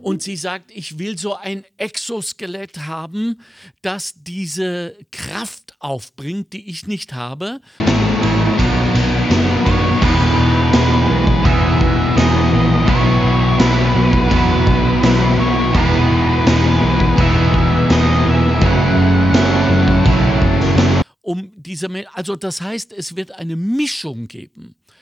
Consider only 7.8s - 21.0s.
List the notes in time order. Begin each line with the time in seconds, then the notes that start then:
Already playing: A2 E3 A3 C#4 E4 C#5 A5 C#6
7.86 A1 A2 E3 A3, snare, ride
8.22 A1 A2 E3 A3 C#4 E4, ride
8.57 B1 B2 D#3 F#3 B3 D#4 B4 F#5 B5, kick, ride
8.62 B3 D#4
8.94 B1 B2 F#3 B3, ride
9.30 F#1 B2 F#3 B3, snare, ride
9.65 F#2 B2 D#3 F#3 B3 D#4 C#5, kick, ride
10.01 E1 E2 B2 E3 G#3 B3 D#4 B4 G#5 B5, kick, crash
10.38 E1
10.71 E1 E2 B2 E3 G#3 B3 D#4, snare, crash
11.08 B1 B2 E3
11.27 kick
11.43 E1 E2 B2 E3 G#3 B3 D#4 E5, kick, crash
11.81 kick
12.14 E1 E2 B2 E3 G#3 B3 D#4 D#5, snare, crash
12.51 A#1 B2 E3
12.85 B1 B2 E3 F#3 B3 E4, kick, crash
12.89 B4 C#5 F#5
13.24 B1
13.57 B1 B2 E3 F#3 B3 E4 B4, snare, crash
13.93 B1 F#3 B3
14.13 kick
14.30 E2 B2 E3 F#3 B3 E4, kick, crash
14.67 B1, kick
15.01 B1 B2 E3 F#3 B3 E4, snare, crash
15.06 B3
15.38 B1 F#3 B3 C#5
15.72 E1 E2 B2 E3 G#3 B3 D#4 B4 G#5, kick, crash
15.76 B2 E3
16.10 E1
16.45 E1 E2 B2 E3 G#3 B3 D#4, snare, crash
16.49 E3
16.82 B1 B2 E3
17.00 kick
17.16 E1 E2 B2 E3 G#3 B3 D#4, kick, crash
17.20 E5
17.54 kick
17.90 E1 E2 B2 E3 G#3 B3 D#4 D#5, snare, crash
18.26 E1 B2 E3 E5
18.61 F#1 F#2 C#3 E3 F#3 C#5 F#5 A5, kick, crash
18.65 C#3 F#3 A3 E4 F#5
18.97 F#1
19.32 F#1 F#2 C#3 E3 A3, snare, crash
19.36 F#3 E4
19.69 F#1 C#3 F#3
19.88 kick
20.06 B1 F#2 C#3 E3 F#3 A3 E4, kick, crash
20.42 F#1, kick
20.60 snare
20.76 F#1 F#2 C#3 E3 F#3 A3 E4, snare, crash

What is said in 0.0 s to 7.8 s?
Und sie sagt, ich will so ein Exoskelett haben, das diese Kraft aufbringt, die ich nicht habe